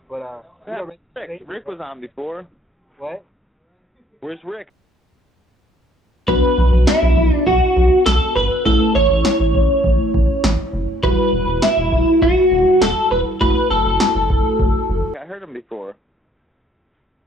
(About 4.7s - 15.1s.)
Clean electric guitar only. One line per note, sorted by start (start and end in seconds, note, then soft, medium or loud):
6.28 6.89 B4 medium
6.87 7.34 E4 medium
7.34 7.46 D4 medium
7.47 8.02 F#4 medium
8.06 8.34 A4 medium
8.36 8.65 B4 medium
8.65 8.93 A4 loud
8.95 10.69 C#5 medium
11.04 11.65 B4 loud
11.63 12.22 E4 medium
12.22 12.83 F#4 medium
12.82 13.11 A4 loud
13.11 13.19 B4 medium
13.41 13.70 B4 loud
13.71 15.14 A4 medium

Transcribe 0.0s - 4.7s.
But uh, you Yeah, know, Rick- Rick. Rick was on before. What? Where's Rick?